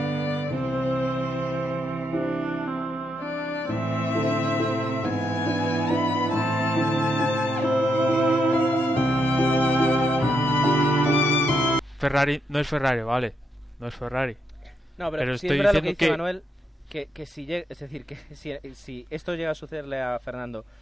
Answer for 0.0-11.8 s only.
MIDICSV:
0, 0, Header, 1, 5, 480
1, 0, Start_track
1, 0, Key_signature, 0, "major"
1, 0, Tempo, 1107011
1, 222, Time_signature, 6, 3, 24, 8
1, 700, Tempo, 1039861
1, 1660, Key_signature, 0, "minor"
1, 1660, Tempo, 903614
1, 2140, Tempo, 864553
1, 3580, Tempo, 887574
1, 4540, Tempo, 841515
1, 6152, End_track
2, 0, Start_track
2, 0, Title_t, "Violin"
2, 0, Program_c, 0, 40
2, 0, Note_on_c, 0, 74, 51
2, 226, Note_on_c, 0, 72, 51
2, 232, Note_off_c, 0, 74, 0
2, 944, Note_off_c, 0, 72, 0
2, 1434, Note_on_c, 0, 74, 49
2, 1663, Note_on_c, 0, 76, 60
2, 1671, Note_off_c, 0, 74, 0
2, 2385, Note_on_c, 0, 80, 68
2, 2394, Note_off_c, 0, 76, 0
2, 2859, Note_on_c, 0, 83, 74
2, 2867, Note_off_c, 0, 80, 0
2, 3093, Note_off_c, 0, 83, 0
2, 3096, Note_on_c, 0, 81, 78
2, 3814, Note_on_c, 0, 72, 69
2, 3822, Note_off_c, 0, 81, 0
2, 4304, Note_on_c, 0, 77, 67
2, 4312, Note_off_c, 0, 72, 0
2, 4538, Note_on_c, 0, 79, 68
2, 4547, Note_off_c, 0, 77, 0
2, 5248, Note_off_c, 0, 79, 0
2, 5252, Note_on_c, 0, 83, 85
2, 5724, Note_off_c, 0, 83, 0
2, 5738, Note_on_c, 0, 86, 95
2, 5975, Note_on_c, 0, 84, 95
2, 5983, Note_off_c, 0, 86, 0
2, 6152, Note_off_c, 0, 84, 0
2, 6152, End_track
3, 0, Start_track
3, 0, Title_t, "Grand piano"
3, 0, Program_c, 1, 0
3, 0, Control_c, 1, 64, 127
3, 0, Note_on_c, 1, 43, 42
3, 0, Note_on_c, 1, 62, 29
3, 0, Note_on_c, 1, 67, 30
3, 0, Note_on_c, 1, 71, 28
3, 202, Note_off_c, 1, 62, 0
3, 203, Note_off_c, 1, 43, 0
3, 204, Note_off_c, 1, 67, 0
3, 205, Note_off_c, 1, 71, 0
3, 218, Note_on_c, 1, 36, 32
3, 232, Control_c, 1, 64, 0
3, 318, Control_c, 1, 64, 127
3, 921, Note_off_c, 1, 36, 0
3, 937, Note_on_c, 1, 64, 29
3, 939, Note_on_c, 1, 67, 28
3, 940, Note_on_c, 1, 72, 31
3, 1639, Note_off_c, 1, 64, 0
3, 1641, Note_off_c, 1, 67, 0
3, 1641, Note_off_c, 1, 72, 0
3, 1656, Note_on_c, 1, 45, 49
3, 1671, Control_c, 1, 64, 0
3, 1758, Control_c, 1, 64, 127
3, 1891, Note_off_c, 1, 45, 0
3, 1902, Note_on_c, 1, 64, 37
3, 1904, Note_on_c, 1, 69, 36
3, 1906, Note_on_c, 1, 72, 37
3, 2120, Note_off_c, 1, 64, 0
3, 2121, Note_off_c, 1, 69, 0
3, 2122, Note_off_c, 1, 72, 0
3, 2138, Note_on_c, 1, 64, 38
3, 2140, Note_on_c, 1, 69, 39
3, 2141, Note_on_c, 1, 72, 42
3, 2361, Note_off_c, 1, 64, 0
3, 2362, Note_off_c, 1, 69, 0
3, 2362, Note_off_c, 1, 72, 0
3, 2378, Note_on_c, 1, 44, 52
3, 2394, Control_c, 1, 64, 0
3, 2467, Control_c, 1, 64, 127
3, 2613, Note_off_c, 1, 44, 0
3, 2619, Note_on_c, 1, 62, 38
3, 2621, Note_on_c, 1, 64, 34
3, 2623, Note_on_c, 1, 71, 38
3, 2839, Note_off_c, 1, 62, 0
3, 2840, Note_off_c, 1, 64, 0
3, 2841, Note_off_c, 1, 71, 0
3, 2861, Note_on_c, 1, 62, 36
3, 2864, Note_on_c, 1, 64, 36
3, 2864, Note_on_c, 1, 71, 41
3, 3078, Note_off_c, 1, 62, 0
3, 3079, Note_off_c, 1, 64, 0
3, 3079, Note_off_c, 1, 71, 0
3, 3097, Note_on_c, 1, 45, 48
3, 3110, Control_c, 1, 64, 0
3, 3208, Control_c, 1, 64, 127
3, 3330, Note_off_c, 1, 45, 0
3, 3340, Note_on_c, 1, 60, 38
3, 3342, Note_on_c, 1, 64, 39
3, 3345, Note_on_c, 1, 72, 38
3, 3558, Note_off_c, 1, 60, 0
3, 3560, Note_off_c, 1, 64, 0
3, 3561, Note_off_c, 1, 72, 0
3, 3578, Note_on_c, 1, 60, 43
3, 3580, Note_on_c, 1, 64, 39
3, 3582, Note_on_c, 1, 72, 47
3, 3797, Note_off_c, 1, 60, 0
3, 3798, Note_off_c, 1, 64, 0
3, 3799, Note_off_c, 1, 72, 0
3, 3814, Note_on_c, 1, 60, 42
3, 3817, Note_on_c, 1, 64, 41
3, 3818, Note_on_c, 1, 72, 44
3, 4040, Note_off_c, 1, 60, 0
3, 4041, Note_off_c, 1, 64, 0
3, 4042, Note_off_c, 1, 72, 0
3, 4059, Note_on_c, 1, 60, 41
3, 4062, Note_on_c, 1, 64, 40
3, 4063, Note_on_c, 1, 72, 42
3, 4283, Note_off_c, 1, 60, 0
3, 4284, Note_off_c, 1, 64, 0
3, 4285, Note_off_c, 1, 72, 0
3, 4299, Note_on_c, 1, 60, 43
3, 4303, Note_on_c, 1, 64, 39
3, 4306, Note_on_c, 1, 72, 48
3, 4515, Note_off_c, 1, 60, 0
3, 4517, Note_off_c, 1, 64, 0
3, 4519, Note_off_c, 1, 72, 0
3, 4537, Note_on_c, 1, 36, 58
3, 4550, Control_c, 1, 64, 0
3, 4624, Control_c, 1, 64, 127
3, 4770, Note_off_c, 1, 36, 0
3, 4773, Note_on_c, 1, 60, 44
3, 4776, Note_on_c, 1, 64, 42
3, 4779, Note_on_c, 1, 67, 46
3, 4990, Note_off_c, 1, 60, 0
3, 4992, Note_off_c, 1, 64, 0
3, 4993, Note_off_c, 1, 67, 0
3, 5008, Note_on_c, 1, 60, 48
3, 5012, Note_on_c, 1, 64, 49
3, 5013, Note_on_c, 1, 67, 51
3, 5228, Note_off_c, 1, 60, 0
3, 5230, Note_off_c, 1, 64, 0
3, 5231, Note_off_c, 1, 67, 0
3, 5252, Note_on_c, 1, 35, 62
3, 5264, Control_c, 1, 64, 0
3, 5363, Control_c, 1, 64, 127
3, 5486, Note_off_c, 1, 35, 0
3, 5489, Note_on_c, 1, 62, 43
3, 5491, Note_on_c, 1, 65, 49
3, 5495, Note_on_c, 1, 67, 47
3, 5709, Note_off_c, 1, 62, 0
3, 5710, Note_off_c, 1, 65, 0
3, 5712, Note_off_c, 1, 67, 0
3, 5733, Note_on_c, 1, 62, 48
3, 5735, Note_on_c, 1, 65, 48
3, 5737, Note_on_c, 1, 67, 52
3, 5955, Note_off_c, 1, 62, 0
3, 5955, Note_off_c, 1, 65, 0
3, 5957, Note_off_c, 1, 67, 0
3, 5975, Note_on_c, 1, 36, 61
3, 5989, Control_c, 1, 64, 0
3, 6090, Control_c, 1, 64, 127
3, 6152, Note_off_c, 1, 36, 0
3, 6152, End_track
4, 0, Start_track
4, 0, Title_t, "Viola"
4, 0, Program_c, 2, 41
4, 0, Note_on_c, 2, 59, 43
4, 218, Note_off_c, 2, 59, 0
4, 221, Note_on_c, 2, 60, 41
4, 879, Note_off_c, 2, 60, 0
4, 940, Note_on_c, 2, 62, 45
4, 1187, Note_on_c, 2, 60, 36
4, 1194, Note_off_c, 2, 62, 0
4, 1438, Note_on_c, 2, 62, 34
4, 1445, Note_off_c, 2, 60, 0
4, 1661, Note_off_c, 2, 62, 0
4, 1664, Note_on_c, 2, 60, 53
4, 2392, Note_on_c, 2, 59, 47
4, 2400, Note_off_c, 2, 60, 0
4, 3102, Note_off_c, 2, 59, 0
4, 3106, Note_on_c, 2, 60, 55
4, 3823, Note_on_c, 2, 64, 55
4, 3831, Note_off_c, 2, 60, 0
4, 4539, Note_off_c, 2, 64, 0
4, 4542, Note_on_c, 2, 60, 63
4, 5252, Note_on_c, 2, 62, 60
4, 5261, Note_off_c, 2, 60, 0
4, 5975, Note_off_c, 2, 62, 0
4, 5979, Note_on_c, 2, 64, 68
4, 6152, Note_off_c, 2, 64, 0
4, 6152, End_track
5, 0, Start_track
5, 0, Title_t, "Cello"
5, 0, Program_c, 3, 42
5, 0, Note_on_c, 3, 50, 45
5, 224, Note_on_c, 3, 52, 38
5, 231, Note_off_c, 3, 50, 0
5, 1566, Note_off_c, 3, 52, 0
5, 1666, Note_on_c, 3, 52, 50
5, 1910, Note_on_c, 3, 50, 45
5, 1918, Note_off_c, 3, 52, 0
5, 2136, Note_off_c, 3, 50, 0
5, 2139, Note_on_c, 3, 48, 55
5, 2388, Note_on_c, 3, 52, 49
5, 2396, Note_off_c, 3, 48, 0
5, 3103, Note_off_c, 3, 52, 0
5, 3107, Note_on_c, 3, 52, 53
5, 3342, Note_on_c, 3, 50, 48
5, 3351, Note_off_c, 3, 52, 0
5, 3586, Note_on_c, 3, 48, 64
5, 3594, Note_off_c, 3, 50, 0
5, 4539, Note_off_c, 3, 48, 0
5, 4543, Note_on_c, 3, 52, 56
5, 5260, Note_on_c, 3, 50, 63
5, 5268, Note_off_c, 3, 52, 0
5, 5984, Note_on_c, 3, 48, 71
5, 5992, Note_off_c, 3, 50, 0
5, 6152, Note_off_c, 3, 48, 0
5, 6152, End_track
0, 0, End_of_file